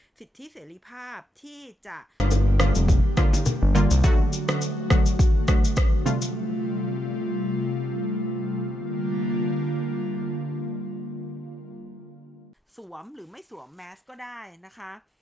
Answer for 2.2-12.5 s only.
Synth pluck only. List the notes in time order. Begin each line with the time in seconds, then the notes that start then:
Already playing: D3 G3
2.20 A#3 F4
2.59 D3 G3 A#3 F4
3.17 D3 G3 A#3 F4
3.75 D3 G3 A#3 F4
4.04 D3 F#3 A3 F#4
4.48 D3 F#3 A3 F#4
4.90 D3 F#3 A3 F#4
5.48 D3 F#3 A3 F#4
6.06 C3 G3 A3 F4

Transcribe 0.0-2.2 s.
สิทธิเสรีภาพที่จะ